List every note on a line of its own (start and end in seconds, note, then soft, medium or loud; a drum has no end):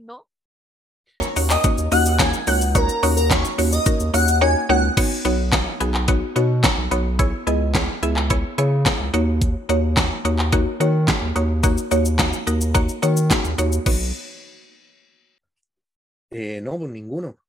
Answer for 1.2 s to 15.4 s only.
1.22 shaker medium
1.36 1.57 D#2 medium
1.36 1.54 A#3 medium
1.36 1.54 C#4 medium
1.36 1.54 D#4 medium
1.36 1.54 F#4 medium
1.36 1.54 C#5 medium
1.36 open hi-hat medium
1.36 shaker medium
1.50 1.61 D#5 medium
1.50 clap medium
1.50 shaker medium
1.64 1.82 A#3 medium
1.64 1.82 C#4 medium
1.64 1.82 D#4 medium
1.64 1.82 F#4 medium
1.64 1.82 C#5 medium
1.64 kick loud
1.64 closed hi-hat medium
1.64 shaker medium
1.78 1.88 D#2 loud
1.78 shaker medium
1.92 2.33 D#2 loud
1.92 2.09 A#3 medium
1.92 2.09 C#4 medium
1.92 2.10 D#4 medium
1.92 2.10 F#4 medium
1.92 2.10 D#5 medium
1.92 2.14 F#5 medium
1.92 open hi-hat medium
1.92 shaker medium
2.06 shaker medium
2.19 2.37 A#3 loud
2.19 2.37 C#4 medium
2.19 2.37 D#4 medium
2.19 2.37 F#4 medium
2.19 2.37 C#5 loud
2.19 2.31 G#5 medium
2.19 kick loud
2.19 snare loud
2.19 clap loud
2.19 closed hi-hat medium
2.19 shaker medium
2.34 shaker medium
2.47 2.89 C#2 loud
2.47 2.65 A#3 medium
2.47 2.65 C#4 medium
2.47 2.65 D#4 medium
2.47 2.65 F#4 medium
2.47 2.65 C#5 medium
2.47 2.58 F#5 medium
2.47 open hi-hat medium
2.47 shaker medium
2.61 shaker medium
2.75 2.93 A#3 loud
2.75 2.93 C#4 medium
2.75 2.93 D#4 medium
2.75 2.93 F#4 medium
2.75 2.97 A#4 loud
2.75 2.93 C#5 loud
2.75 kick loud
2.75 closed hi-hat medium
2.75 shaker medium
2.89 shaker medium
3.03 3.44 D#2 loud
3.03 3.21 A#3 loud
3.03 3.21 C#4 loud
3.03 3.21 D#4 medium
3.03 3.21 F#4 loud
3.03 3.21 C#5 loud
3.03 open hi-hat medium
3.03 shaker soft
3.17 3.27 A#4 medium
3.17 shaker medium
3.30 3.48 A#3 medium
3.30 3.48 C#4 medium
3.30 3.48 D#4 medium
3.30 3.48 F#4 medium
3.30 3.41 C#5 medium
3.30 3.49 C#5 medium
3.30 kick loud
3.30 snare medium
3.30 clap loud
3.30 closed hi-hat medium
3.30 shaker medium
3.45 shaker medium
3.58 3.79 D#2 medium
3.58 3.76 A#3 medium
3.58 3.76 C#4 medium
3.58 3.76 D#4 medium
3.58 3.76 F#4 medium
3.58 3.76 C#5 medium
3.58 open hi-hat medium
3.58 shaker medium
3.72 3.83 D#5 medium
3.72 shaker medium
3.86 4.04 A#3 medium
3.86 4.04 C#4 medium
3.86 4.04 D#4 medium
3.86 4.04 F#4 medium
3.86 4.04 A#4 medium
3.86 kick loud
3.86 closed hi-hat medium
3.86 shaker medium
4.00 4.10 D#2 loud
4.00 shaker medium
4.14 4.55 D#2 loud
4.14 4.32 A#3 medium
4.14 4.32 C#4 medium
4.14 4.32 D#4 medium
4.14 4.32 F#4 medium
4.14 4.32 C#5 medium
4.14 4.35 F#5 medium
4.14 open hi-hat medium
4.14 shaker medium
4.28 shaker medium
4.41 4.59 A#3 loud
4.41 4.59 C#4 medium
4.41 4.59 D#4 medium
4.41 4.59 F#4 medium
4.41 4.60 C#5 loud
4.41 4.52 G#5 medium
4.69 4.90 C#2 loud
4.69 4.87 A#3 medium
4.69 4.87 C#4 medium
4.69 4.87 D#4 medium
4.69 4.87 F#4 medium
4.69 4.87 C#5 medium
4.69 4.80 F#5 medium
4.97 5.15 B3 loud
4.97 5.15 D#4 loud
4.97 5.15 F#4 loud
4.97 5.15 C#5 loud
4.97 kick loud
4.97 closed hi-hat medium
4.97 crash medium
5.25 5.66 B1 loud
5.25 5.43 B3 medium
5.25 5.43 D#4 medium
5.25 5.43 F#4 medium
5.25 5.43 C#5 loud
5.25 closed hi-hat soft
5.52 5.70 B3 medium
5.52 5.71 D#4 medium
5.52 5.71 F#4 medium
5.52 5.71 C#5 loud
5.52 kick loud
5.52 snare medium
5.52 clap loud
5.52 closed hi-hat medium
5.80 6.22 B1 medium
5.80 5.98 B3 medium
5.80 5.98 D#4 medium
5.80 5.98 F#4 medium
5.80 5.98 G#4 loud
5.80 closed hi-hat medium
5.94 clap medium
6.08 6.26 B3 loud
6.08 6.26 D#4 loud
6.08 6.26 F#4 loud
6.08 6.26 C#5 loud
6.08 kick loud
6.08 closed hi-hat medium
6.36 6.67 B2 loud
6.36 6.54 B3 medium
6.36 6.54 D#4 medium
6.36 6.54 F#4 medium
6.36 6.54 C#5 loud
6.36 closed hi-hat soft
6.63 6.81 B3 medium
6.63 6.82 D#4 medium
6.63 6.82 F#4 medium
6.63 6.82 C#5 loud
6.63 kick loud
6.63 snare medium
6.63 clap loud
6.63 closed hi-hat medium
6.78 6.88 B1 medium
6.91 7.33 B1 loud
6.91 7.09 B3 medium
6.91 7.09 D#4 medium
6.91 7.09 F#4 medium
6.91 7.09 C#5 loud
6.91 closed hi-hat soft
7.19 7.37 B3 loud
7.19 7.37 E4 loud
7.19 7.37 G#4 loud
7.19 7.37 C#5 loud
7.19 kick loud
7.19 closed hi-hat medium
7.47 7.89 C#2 loud
7.47 7.65 B3 medium
7.47 7.65 E4 medium
7.47 7.65 G#4 medium
7.47 7.65 D#5 loud
7.47 closed hi-hat soft
7.75 7.93 B3 medium
7.75 7.93 E4 medium
7.75 7.93 G#4 medium
7.75 7.93 C#5 loud
7.75 kick loud
7.75 snare medium
7.75 clap loud
7.75 closed hi-hat medium
8.02 8.44 C#2 medium
8.02 8.20 B3 medium
8.02 8.21 E4 medium
8.02 8.21 G#4 medium
8.02 8.21 E5 loud
8.02 closed hi-hat medium
8.16 clap medium
8.30 8.48 B3 loud
8.30 8.48 E4 loud
8.30 8.48 G#4 loud
8.30 8.48 C#5 loud
8.30 kick loud
8.30 closed hi-hat medium
8.58 8.89 C#3 loud
8.58 8.76 B3 medium
8.58 8.76 E4 medium
8.58 8.76 G#4 medium
8.58 8.76 C#5 loud
8.58 closed hi-hat soft
8.86 9.04 B3 medium
8.86 9.04 E4 medium
8.86 9.04 G#4 medium
8.86 9.04 C#5 medium
8.86 kick loud
8.86 snare loud
8.86 clap loud
8.86 closed hi-hat medium
9.00 9.10 C#2 medium
9.13 9.55 D#2 loud
9.13 9.58 A#3 loud
9.13 9.58 D#4 medium
9.13 9.58 F#4 medium
9.13 9.58 C#5 loud
9.13 closed hi-hat soft
9.42 kick loud
9.42 closed hi-hat medium
9.69 10.11 D#2 loud
9.69 9.87 A#3 medium
9.69 9.87 D#4 medium
9.69 9.87 F#4 medium
9.69 9.87 C#5 loud
9.69 closed hi-hat soft
9.97 10.15 A#3 medium
9.97 10.15 D#4 medium
9.97 10.15 F#4 medium
9.97 10.15 C#5 loud
9.97 kick loud
9.97 snare medium
9.97 clap loud
9.97 closed hi-hat medium
10.25 10.66 D#2 loud
10.25 10.43 A#3 medium
10.25 10.43 D#4 medium
10.25 10.43 F#4 medium
10.25 10.43 C#5 loud
10.25 closed hi-hat medium
10.39 clap medium
10.52 10.70 A#3 loud
10.52 10.70 D#4 loud
10.52 10.71 F#4 loud
10.52 10.71 C#5 loud
10.52 kick loud
10.52 closed hi-hat medium
10.80 11.11 D#3 loud
10.80 10.98 A#3 medium
10.80 10.98 D#4 medium
10.80 10.98 F#4 medium
10.80 10.98 C#5 loud
10.80 closed hi-hat soft
11.08 11.26 A#3 medium
11.08 11.26 D#4 medium
11.08 11.26 F#4 medium
11.08 11.26 G#4 loud
11.08 kick loud
11.08 snare loud
11.08 clap loud
11.08 closed hi-hat medium
11.22 11.32 D#2 medium
11.36 11.77 D#2 loud
11.36 11.54 A#3 medium
11.36 11.54 D#4 medium
11.36 11.54 F#4 medium
11.36 11.54 C#5 loud
11.36 closed hi-hat soft
11.63 11.81 A#3 loud
11.63 11.82 D#4 loud
11.63 11.82 F#4 loud
11.63 11.82 C#5 loud
11.63 kick loud
11.63 closed hi-hat medium
11.63 shaker medium
11.78 shaker medium
11.91 12.33 D#2 loud
11.91 12.09 A#3 medium
11.91 12.09 D#4 medium
11.91 12.09 F#4 medium
11.91 12.09 C#5 loud
11.91 closed hi-hat soft
11.91 shaker soft
12.05 shaker medium
12.19 12.37 A#3 medium
12.19 12.37 D#4 medium
12.19 12.37 F#4 medium
12.19 12.37 C#5 loud
12.19 kick loud
12.19 snare medium
12.19 clap loud
12.19 closed hi-hat medium
12.19 shaker medium
12.33 shaker medium
12.47 12.89 D#2 medium
12.47 12.65 A#3 medium
12.47 12.65 D#4 medium
12.47 12.65 F#4 medium
12.47 12.65 A#4 loud
12.47 closed hi-hat medium
12.47 shaker medium
12.61 shaker medium
12.74 12.93 A#3 loud
12.74 12.93 D#4 loud
12.74 12.93 F#4 loud
12.74 12.93 C#5 loud
12.74 kick loud
12.74 closed hi-hat medium
12.74 shaker medium
12.89 shaker medium
13.02 13.34 D#3 loud
13.02 13.20 A#3 medium
13.02 13.20 D#4 medium
13.02 13.21 F#4 medium
13.02 13.21 C#5 loud
13.02 closed hi-hat soft
13.02 shaker soft
13.17 shaker medium
13.30 13.48 A#3 medium
13.30 13.48 D#4 medium
13.30 13.48 F#4 medium
13.30 13.49 G#4 loud
13.30 kick loud
13.30 snare loud
13.30 clap loud
13.30 closed hi-hat medium
13.30 shaker medium
13.45 13.55 D#2 medium
13.45 shaker medium
13.58 13.79 D#2 loud
13.58 13.76 A#3 medium
13.58 13.76 D#4 medium
13.58 13.76 F#4 medium
13.58 13.76 C#5 loud
13.58 closed hi-hat soft
13.58 shaker medium
13.72 shaker medium
13.86 14.12 B1 loud
13.86 14.12 B3 medium
13.86 14.12 D#4 medium
13.86 14.12 F#4 medium
13.86 14.12 C#5 medium
13.86 kick loud
13.86 crash medium